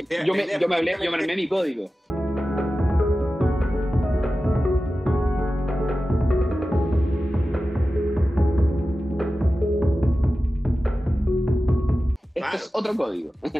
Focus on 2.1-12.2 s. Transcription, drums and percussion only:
2.17 closed hi-hat medium
2.28 closed hi-hat medium
2.37 snare medium
2.37 clap medium
2.37 open hi-hat medium
2.48 closed hi-hat medium
2.58 snare loud
2.58 clap medium
2.58 closed hi-hat medium
2.79 kick medium
2.90 kick medium
2.90 closed hi-hat medium
2.99 closed hi-hat medium
3.10 closed hi-hat medium
3.20 closed hi-hat medium
3.41 kick loud
3.41 closed hi-hat loud
3.52 closed hi-hat medium
3.61 snare medium
3.61 clap medium
3.61 closed hi-hat medium
3.72 closed hi-hat medium
3.82 closed hi-hat medium
3.93 kick loud
3.93 closed hi-hat medium
4.03 closed hi-hat medium
4.14 closed hi-hat medium
4.23 snare loud
4.23 clap medium
4.23 closed hi-hat medium
4.44 kick medium
4.55 kick loud
4.55 closed hi-hat soft
4.65 closed hi-hat medium
4.76 closed hi-hat medium
4.86 closed hi-hat medium
5.06 kick loud
5.06 closed hi-hat loud
5.17 closed hi-hat medium
5.27 closed hi-hat medium
5.38 closed hi-hat medium
5.48 closed hi-hat medium
5.59 closed hi-hat medium
5.68 snare medium
5.68 clap medium
5.68 open hi-hat medium
5.79 closed hi-hat medium
5.89 snare loud
5.89 clap medium
5.89 closed hi-hat medium
6.10 kick medium
6.21 kick medium
6.21 closed hi-hat medium
6.30 snare medium
6.30 closed hi-hat medium
6.41 snare medium
6.41 closed hi-hat medium
6.51 snare loud
6.51 closed hi-hat medium
6.62 snare loud
6.62 closed hi-hat medium
6.72 kick loud
6.72 closed hi-hat medium
6.83 closed hi-hat medium
6.92 kick medium
6.92 closed hi-hat medium
7.03 closed hi-hat medium
7.13 closed hi-hat medium
7.24 closed hi-hat medium
7.34 kick medium
7.34 closed hi-hat medium
7.45 closed hi-hat medium
7.54 snare loud
7.54 clap medium
7.54 closed hi-hat medium
7.75 kick medium
7.86 closed hi-hat soft
7.96 closed hi-hat medium
8.07 closed hi-hat medium
8.17 kick loud
8.17 closed hi-hat medium
8.37 kick loud
8.37 closed hi-hat loud
8.48 closed hi-hat medium
8.58 kick medium
8.58 closed hi-hat medium
8.69 closed hi-hat medium
8.79 closed hi-hat medium
8.90 closed hi-hat medium
8.99 closed hi-hat medium
9.10 closed hi-hat medium
9.20 snare loud
9.20 clap medium
9.20 closed hi-hat medium
9.41 kick medium
9.52 closed hi-hat soft
9.61 closed hi-hat medium
9.72 closed hi-hat medium
9.82 kick loud
9.82 closed hi-hat medium
10.03 kick loud
10.03 closed hi-hat loud
10.14 closed hi-hat medium
10.24 kick medium
10.24 closed hi-hat medium
10.35 closed hi-hat medium
10.44 closed hi-hat medium
10.55 closed hi-hat medium
10.65 kick medium
10.65 closed hi-hat medium
10.76 closed hi-hat medium
10.86 snare loud
10.86 clap medium
10.86 closed hi-hat medium
11.06 kick medium
11.17 closed hi-hat medium
11.27 closed hi-hat medium
11.38 closed hi-hat medium
11.48 kick loud
11.48 closed hi-hat medium
11.68 kick loud
11.68 closed hi-hat loud
11.79 closed hi-hat medium
11.89 kick medium
11.89 closed hi-hat medium
12.00 closed hi-hat medium
12.10 closed hi-hat medium

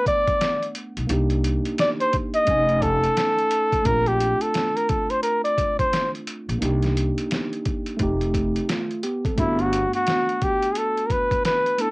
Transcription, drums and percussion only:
0.06 kick medium
0.06 closed hi-hat medium
0.27 kick medium
0.27 closed hi-hat medium
0.41 snare loud
0.41 closed hi-hat medium
0.62 closed hi-hat soft
0.75 closed hi-hat medium
0.97 closed hi-hat medium
1.09 closed hi-hat loud
1.30 closed hi-hat soft
1.44 closed hi-hat medium
1.65 closed hi-hat soft
1.78 snare loud
1.78 closed hi-hat medium
2.00 closed hi-hat soft
2.13 kick medium
2.13 closed hi-hat medium
2.34 closed hi-hat soft
2.47 kick medium
2.47 closed hi-hat medium
2.69 closed hi-hat soft
2.82 kick medium
2.82 closed hi-hat medium
3.04 closed hi-hat soft
3.17 snare loud
3.17 closed hi-hat medium
3.39 closed hi-hat soft
3.51 closed hi-hat medium
3.73 kick medium
3.73 closed hi-hat medium
3.85 kick loud
3.85 closed hi-hat loud
4.06 closed hi-hat soft
4.21 closed hi-hat medium
4.41 closed hi-hat medium
4.54 snare medium
4.54 closed hi-hat medium
4.77 closed hi-hat soft
4.89 kick loud
4.89 closed hi-hat medium
5.10 closed hi-hat soft
5.23 closed hi-hat medium
5.45 closed hi-hat soft
5.58 kick medium
5.58 closed hi-hat medium
5.79 kick medium
5.79 closed hi-hat medium
5.93 snare loud
5.93 closed hi-hat medium
6.15 closed hi-hat soft
6.27 closed hi-hat medium
6.49 closed hi-hat soft
6.62 closed hi-hat loud
6.83 snare soft
6.83 closed hi-hat soft
6.97 closed hi-hat medium
7.18 closed hi-hat medium
7.31 snare loud
7.31 closed hi-hat medium
7.53 closed hi-hat soft
7.65 kick loud
7.65 closed hi-hat medium
7.86 closed hi-hat soft
7.99 kick medium
7.99 closed hi-hat medium
8.21 closed hi-hat soft
8.34 kick medium
8.34 closed hi-hat medium
8.56 closed hi-hat medium
8.69 snare loud
8.69 closed hi-hat medium
8.91 closed hi-hat soft
9.03 closed hi-hat medium
9.25 kick medium
9.25 closed hi-hat medium
9.38 kick loud
9.38 closed hi-hat medium
9.59 closed hi-hat soft
9.73 closed hi-hat medium
9.93 closed hi-hat soft
10.07 snare loud
10.07 closed hi-hat medium
10.29 closed hi-hat soft
10.42 kick medium
10.42 closed hi-hat medium
10.62 closed hi-hat soft
10.75 closed hi-hat medium
10.97 closed hi-hat soft
11.10 kick medium
11.10 closed hi-hat medium
11.31 kick medium
11.31 closed hi-hat soft
11.45 snare loud
11.45 closed hi-hat medium
11.66 closed hi-hat soft
11.78 closed hi-hat medium

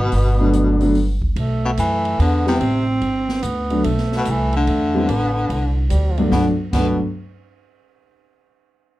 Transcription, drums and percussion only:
0.12 open hi-hat medium
0.53 closed hi-hat soft
0.80 open hi-hat soft
0.95 open hi-hat soft
1.22 kick medium
1.36 ride medium
1.77 hi-hat pedal medium
1.77 ride medium
2.05 ride soft
2.20 ride medium
2.47 snare soft
2.61 ride medium
3.01 ride soft
3.29 snare soft
3.43 hi-hat pedal soft
3.43 ride medium
3.70 ride soft
3.84 ride medium
3.98 snare soft
4.12 snare soft
4.25 hi-hat pedal medium
4.25 ride medium
4.53 ride soft
4.67 ride soft
5.09 ride medium
5.50 ride soft
5.90 hi-hat pedal soft
5.90 ride medium
6.18 ride soft
6.32 kick medium
6.32 snare medium
6.73 kick medium
6.73 snare medium
6.73 crash medium

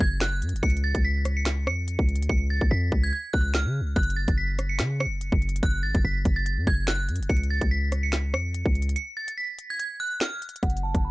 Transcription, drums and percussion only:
0.00 kick loud
0.20 finger snap medium
0.20 snare loud
0.20 closed hi-hat medium
0.42 closed hi-hat medium
0.49 closed hi-hat medium
0.56 closed hi-hat medium
0.63 kick loud
0.63 closed hi-hat medium
0.70 closed hi-hat medium
0.77 closed hi-hat medium
0.95 kick medium
0.95 closed hi-hat medium
1.25 cross-stick medium
1.25 closed hi-hat medium
1.45 finger snap medium
1.45 snare loud
1.45 closed hi-hat medium
1.67 cross-stick loud
1.88 closed hi-hat medium
1.99 kick medium
2.09 closed hi-hat soft
2.16 closed hi-hat medium
2.22 closed hi-hat medium
2.29 kick loud
2.61 kick loud
2.92 kick loud
3.34 kick loud
3.54 finger snap medium
3.54 snare loud
3.96 kick loud
3.96 closed hi-hat medium
4.03 closed hi-hat medium
4.10 closed hi-hat medium
4.28 kick medium
4.28 closed hi-hat medium
4.59 cross-stick medium
4.59 closed hi-hat medium
4.79 finger snap medium
4.79 snare loud
4.79 closed hi-hat medium
5.00 cross-stick loud
5.21 closed hi-hat medium
5.32 kick loud
5.42 closed hi-hat soft
5.49 closed hi-hat medium
5.56 closed hi-hat medium
5.63 kick loud
5.63 closed hi-hat medium
5.95 kick medium
5.95 closed hi-hat medium
6.25 kick medium
6.25 closed hi-hat medium
6.46 closed hi-hat medium
6.67 kick loud
6.87 finger snap medium
6.87 snare loud
6.87 closed hi-hat medium
7.09 closed hi-hat medium
7.16 closed hi-hat medium
7.23 closed hi-hat medium
7.30 kick loud
7.30 closed hi-hat medium
7.37 closed hi-hat medium
7.43 closed hi-hat medium
7.61 kick medium
7.61 closed hi-hat medium
7.92 cross-stick medium
7.92 closed hi-hat medium
8.12 finger snap loud
8.12 snare loud
8.12 closed hi-hat medium
8.34 cross-stick loud
8.54 closed hi-hat medium
8.66 kick medium
8.75 closed hi-hat soft
8.82 closed hi-hat medium
8.89 closed hi-hat medium
8.96 closed hi-hat medium
9.28 closed hi-hat medium
9.59 closed hi-hat medium
9.80 closed hi-hat medium
10.20 finger snap medium
10.20 snare loud
10.20 closed hi-hat medium
10.42 closed hi-hat medium
10.49 closed hi-hat medium
10.56 closed hi-hat medium
10.63 kick loud
10.63 closed hi-hat medium
10.70 closed hi-hat medium
10.77 closed hi-hat medium
10.95 kick medium
10.95 closed hi-hat medium

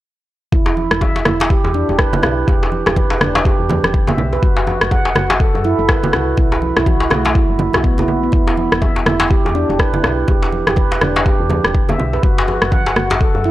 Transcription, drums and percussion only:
0.52 kick loud
0.52 muted conga medium
0.66 djembe slap medium
0.66 djembe tone medium
0.77 high conga medium
0.91 cross-stick medium
1.01 kick loud
1.01 muted conga soft
1.01 djembe tone medium
1.01 high conga medium
1.16 djembe slap medium
1.25 cross-stick medium
1.25 djembe tone medium
1.25 low conga medium
1.40 muted conga medium
1.40 djembe slap loud
1.50 kick loud
1.64 djembe tone medium
1.74 muted conga soft
1.89 djembe tone medium
1.99 kick loud
1.99 cross-stick medium
2.13 muted conga medium
2.13 low conga loud
2.23 cross-stick medium
2.23 djembe tone medium
2.48 kick loud
2.48 muted conga medium
2.48 djembe tone medium
2.63 djembe slap medium
2.72 high conga medium
2.86 cross-stick medium
2.86 djembe tone medium
2.96 kick loud
2.96 muted conga soft
2.96 high conga loud
3.10 djembe slap medium
3.10 djembe tone medium
3.21 cross-stick medium
3.21 low conga medium
3.35 djembe slap loud
3.35 muted conga medium
3.45 kick loud
3.45 djembe tone medium
3.69 muted conga soft
3.69 djembe tone medium
3.69 high conga loud
3.69 low conga medium
3.84 cross-stick medium
3.84 high conga medium
3.94 kick loud
4.07 muted conga medium
4.07 djembe tone medium
4.07 low conga loud
4.18 low conga loud
4.33 djembe tone medium
4.43 kick loud
4.43 muted conga soft
4.57 djembe slap medium
4.67 high conga medium
4.67 djembe tone medium
4.81 cross-stick medium
4.91 kick loud
4.91 muted conga soft
4.91 high conga medium
4.91 djembe tone medium
5.05 djembe slap medium
5.15 cross-stick medium
5.15 low conga medium
5.30 djembe slap loud
5.30 muted conga soft
5.30 djembe tone medium
5.40 kick loud
5.55 djembe tone medium
5.64 muted conga soft
5.89 kick loud
5.89 cross-stick loud
5.89 djembe tone loud
6.03 muted conga medium
6.03 low conga loud
6.13 cross-stick medium
6.13 djembe tone medium
6.37 kick loud
6.37 muted conga soft
6.52 djembe slap medium
6.52 djembe tone medium
6.62 high conga medium
6.77 cross-stick medium
6.77 djembe tone medium
6.86 kick loud
6.86 muted conga soft
6.86 high conga medium
7.00 djembe slap medium
7.11 cross-stick medium
7.11 djembe tone loud
7.11 low conga medium
7.25 muted conga medium
7.25 djembe slap loud
7.35 kick loud
7.35 djembe tone medium
7.59 muted conga soft
7.59 high conga medium
7.59 low conga medium
7.73 cross-stick medium
7.73 high conga medium
7.73 djembe tone loud
7.84 kick loud
7.98 muted conga soft
7.98 djembe tone medium
7.98 low conga medium
8.08 low conga medium
8.32 kick loud
8.32 muted conga soft
8.47 djembe slap medium
8.47 djembe tone medium
8.57 high conga medium
8.72 cross-stick medium
8.82 kick loud
8.82 muted conga soft
8.82 djembe tone medium
8.82 high conga medium
8.96 djembe slap medium
9.06 cross-stick medium
9.06 djembe tone medium
9.06 low conga medium
9.20 djembe slap loud
9.20 muted conga soft
9.30 kick loud
9.46 djembe tone loud
9.55 muted conga soft
9.70 djembe tone medium
9.79 kick loud
9.79 cross-stick medium
9.94 muted conga soft
9.94 low conga medium
10.04 cross-stick medium
10.04 djembe tone medium
10.28 kick loud
10.28 muted conga soft
10.28 djembe tone medium
10.43 djembe slap medium
10.52 high conga medium
10.67 cross-stick medium
10.67 djembe tone medium
10.76 kick loud
10.76 muted conga soft
10.76 high conga medium
10.91 djembe slap medium
10.91 djembe tone medium
11.01 cross-stick medium
11.01 low conga medium
11.16 muted conga soft
11.16 djembe slap medium
11.26 kick loud
11.26 djembe tone medium
11.50 muted conga soft
11.50 djembe tone medium
11.50 high conga medium
11.50 low conga medium
11.64 cross-stick medium
11.64 high conga medium
11.75 kick loud
11.89 muted conga soft
11.89 djembe tone medium
11.89 low conga medium
12.00 low conga medium
12.13 djembe tone medium
12.23 kick loud
12.23 muted conga medium
12.38 djembe slap medium
12.48 high conga medium
12.48 djembe tone medium
12.62 cross-stick medium
12.72 kick loud
12.72 muted conga soft
12.72 djembe tone medium
12.72 high conga medium
12.86 djembe slap medium
12.96 cross-stick medium
12.96 low conga medium
13.10 muted conga medium
13.10 djembe slap loud
13.10 djembe tone medium
13.21 kick loud
13.35 djembe tone medium
13.44 muted conga soft

